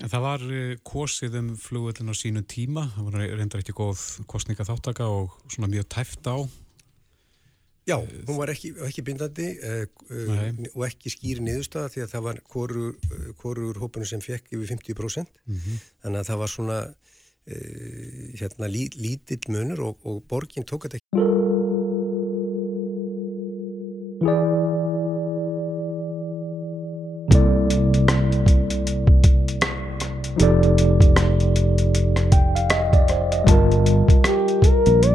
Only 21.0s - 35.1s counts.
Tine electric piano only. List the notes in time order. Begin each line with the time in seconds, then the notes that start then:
21.13 G3 F4
21.17 A4 A#4
24.21 E3 E4
24.25 G#4 D5
27.28 C3 A#3 E4
27.33 A4 D5
30.36 F3 D#4 G4
30.41 A4 D5
32.32 G5
32.55 F5
32.70 D#5
32.94 D5
33.09 C5
33.32 D#5
33.44 G3 F4
33.49 A#4 A5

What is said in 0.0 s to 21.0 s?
En það var kosið um flugvöldin á sínu tíma, það var reyndar ekki góð kostninga þáttaka og svona mjög tæft á Já, hún var ekki, ekki bindandi uh, uh, og ekki skýri niðurstaða því að það var korur hópunum sem fekk yfir 50% mm -hmm. þannig að það var svona uh, hérna lí, lítill munur og, og borgin tók þetta